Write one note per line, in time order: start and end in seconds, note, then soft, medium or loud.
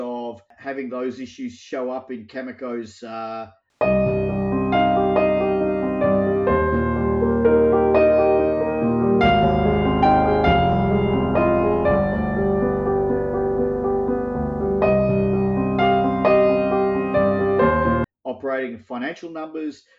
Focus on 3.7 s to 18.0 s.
3.81 6.47 C2 soft
3.81 4.73 D#5 medium
4.06 4.43 G2 soft
4.29 4.65 G3 soft
4.52 4.88 C4 soft
4.72 5.09 D#4 soft
4.72 5.17 F5 medium
4.96 5.31 G4 soft
5.16 5.53 D#4 soft
5.16 6.05 D#5 medium
5.40 5.75 G4 soft
5.61 5.96 D#4 soft
5.82 6.18 C4 soft
6.01 6.40 G2 soft
6.01 6.48 D5 medium
6.26 6.49 G3 soft
6.47 9.18 D#2 soft
6.47 7.46 C5 medium
6.72 7.12 A#2 soft
6.96 7.37 G3 soft
7.22 7.63 A#3 soft
7.45 7.86 D#4 soft
7.45 7.95 A#4 medium
7.72 8.10 G4 soft
7.95 8.32 D#4 soft
7.95 9.22 D#5 medium
8.18 8.52 G4 soft
8.39 8.73 D#4 soft
8.60 8.93 A#3 soft
8.82 9.14 A#2 soft
9.02 9.22 G3 soft
9.21 10.43 G#1 soft
9.21 10.04 F5 medium
9.42 9.75 D#2 soft
9.65 9.97 G#3 soft
9.85 10.18 C4 soft
10.03 10.38 D#4 soft
10.03 10.46 G5 medium
10.25 10.47 G#4 soft
10.44 11.85 F1 medium
10.44 11.38 F5 medium
10.69 11.06 C2 soft
10.91 11.29 G#3 soft
11.13 11.53 C4 soft
11.35 11.78 F4 soft
11.35 11.87 D#5 medium
11.62 11.88 G#4 soft
11.85 14.79 G1 soft
11.85 14.32 D5 medium
12.12 12.52 D2 soft
12.37 12.77 G3 soft
12.62 13.01 B3 soft
12.86 13.25 G4 soft
13.09 13.49 B3 soft
13.33 13.73 G4 soft
13.58 13.98 B3 soft
13.84 14.24 G4 soft
14.08 14.49 B3 soft
14.34 14.74 D2 soft
14.60 14.84 G3 soft
14.82 17.56 C2 soft
14.82 15.78 D#5 medium
15.09 15.47 G2 soft
15.33 15.70 G3 soft
15.57 15.93 C4 soft
15.78 16.17 G4 soft
15.78 16.24 F5 medium
16.04 16.39 C4 soft
16.25 16.62 G4 soft
16.25 17.15 D#5 medium
16.49 16.84 C4 soft
16.71 17.06 G4 soft
16.94 17.29 C4 soft
17.14 17.52 G2 soft
17.14 17.59 D5 medium
17.39 17.61 G3 soft
17.59 18.05 D#2 soft
17.59 18.05 C5 medium
17.85 18.05 A#2 soft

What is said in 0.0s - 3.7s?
of having those issues show up in Cameco's uh,